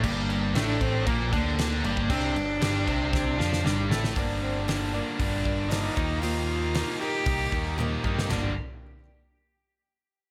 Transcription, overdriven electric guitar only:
X:1
M:4/4
L:1/8
Q:1/4=116
K:Gm
V:1 name="Overdriven electric guitar" clef=bass
[G,,G,]2 [A,,A,]2 [B,,B,] [D,D]2 [G,,G,] | [C,C] G,, [G,,G,] [C,C]2 [F,F] [G,,G,] [A,,A,] | [G,,D,G,]2 [G,,D,G,] [G,,D,G,] [G,,D,G,]2 [G,,D,G,] [E,B,E] | [E,B,E]2 [E,B,E] [E,B,E] [E,B,E]2 [E,B,E] [E,B,E] |
[G,,D,G,] z6 z |]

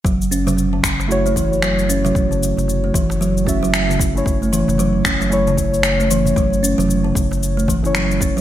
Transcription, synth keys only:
X:1
M:4/4
L:1/16
Q:"Swing 16ths" 1/4=114
K:F#m
V:1 name="Synth keys"
z8 [A,EFc]8- | [A,EFc]8- [A,EFc]2 [A,EFe]4- [A,EFe] [A,CEc]- | [A,CEc]8 [A,CEc]8- | [A,CEc]8- [A,CEc]2 z [A,CEc]4- [A,CEc] |]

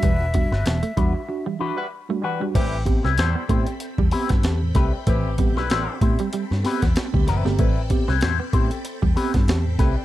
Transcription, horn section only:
X:1
M:4/4
L:1/16
Q:"Swing 16ths" 1/4=95
K:Ador
V:1 name="Horn section"
z8 z3 [G,FB] z2 [G,FB]2 | [E,CG]2 z [G,EB] [G,Ec]2 z8 z2 | [E,CG]2 z [G,EB] [G,EB]2 z8 z2 | z16 |]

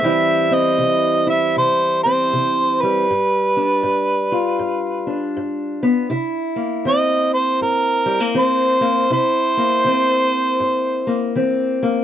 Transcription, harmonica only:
X:1
M:4/4
L:1/8
Q:"Swing" 1/4=80
K:Cmix
V:1 name="Harmonica"
e _e2 =e c c2 =B- | =B6 z2 | z2 _e c B2 c2 | c6 z2 |]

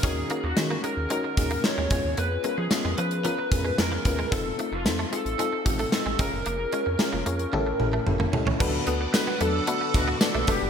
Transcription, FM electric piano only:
X:1
M:4/4
L:1/8
Q:1/4=112
K:Dbmix
V:1 name="FM electric piano"
[DEGB] [DEGB] [DEGA] [DEGB] [DEGB] [DEGA] [DEGB] [CDFA]- | [CDFA] [CDFB] [CDFA] [CDFc] [CDFB] [CDFA] [CDFA] [CDFc] | [=CEF=A] [CEFA] [CEFA] [CEFA] [CEFA] [CEF=G] [CEFA] [DF_AB]- | [DFAB] [DFAd] [DFAB] [DFAd] [^C=E=G=A] [CEGA] [CEGA] [CEGA] |
[K:Dmix] [B,DFAB] [B,DFAB] [B,DFAB] [B,DFAB] [B,DFAB] [B,DFAB] [B,DFAd] [B,DFAB] |]
V:2 name="FM electric piano" clef=bass
E,3 z4 z | z8 | z8 | z4 =A,,3 z |
[K:Dmix] D,3 z4 z |]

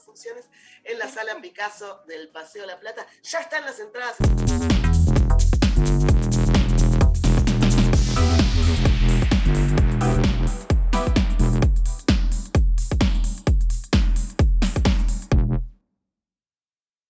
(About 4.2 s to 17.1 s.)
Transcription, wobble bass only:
X:1
M:4/4
L:1/16
Q:"Swing 16ths" 1/4=130
K:Em
V:1 name="Wobble bass" clef=bass
E,,,2 E,,2 E,,, z2 E,,,2 z4 G,,,3 | E,,,3 E,,,3 E,,,2 z2 E,,,2 E,,,4 | E,,,2 E,,2 E,,, E,,2 E,,,2 E,,,2 z2 G,,,3 | E,,,3 E,,,3 z8 E,,,2 |
z16 | z16 | E,,,2 z12 z2 |]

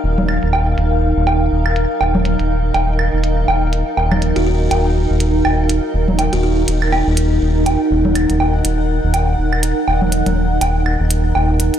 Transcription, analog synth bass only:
X:1
M:4/4
L:1/16
Q:"Swing 16ths" 1/4=122
K:Ebm
V:1 name="Analog synth bass" clef=bass
E,,,3 E,,,3 E,,,3 E,,,3 E,,,3 z | E,,,3 E,,,3 E,,,3 E,,,3 E,,,3 z | E,,,3 E,,,3 E,,,3 E,,,3 E,,,3 z | E,,,3 E,,,3 E,,,3 E,,,3 E,,,3 z |
E,,,3 E,,,3 E,,,3 E,,,3 E,,,3 z | E,,,3 E,,,3 E,,,3 E,,,3 E,,,3 z |]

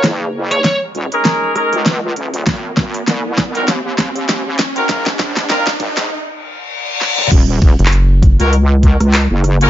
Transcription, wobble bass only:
X:1
M:4/4
L:1/16
Q:"Swing 16ths" 1/4=99
K:Ebdor
V:1 name="Wobble bass" clef=bass
G,,,4 z2 E,,, z4 D,,3 E,,,2 | A,,,4 C,,4 E,,3 E,,3 z2 | B,,,4 z2 A,,, B,,, z8 | E,,,2 E,,, z4 D,,4 D,,2 G,,,3 |]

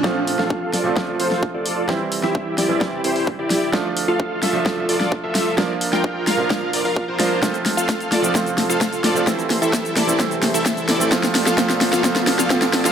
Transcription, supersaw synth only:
X:1
M:4/4
L:1/16
Q:1/4=130
K:F
V:1 name="Supersaw synth"
[FAc] z2 [FAf]3 [FAd]4 [FAc]2 z [FAd]3 | [EGc] z2 [EGe]3 [EGd]4 [EGc]2 z [EGd]3 | [FAd] z2 [FAf]3 [FAe]4 [FAd]2 z [FAe]3 | [FBd] z2 [FBg]3 [FBf]4 [FBd] [FBf]2 [FBc]3 |
[FAc] z2 [FAf]3 [FAd]2 [FAc] z2 [FAf]3 [FAd]2 | z3 [EAe]3 [EAd]2 [EAc] z2 [EAe]3 [EAd]2 | [Fc] z2 [FAf] [FAc] z2 [FAf] z3 [FAf] [FAc] z2 [FAf] |]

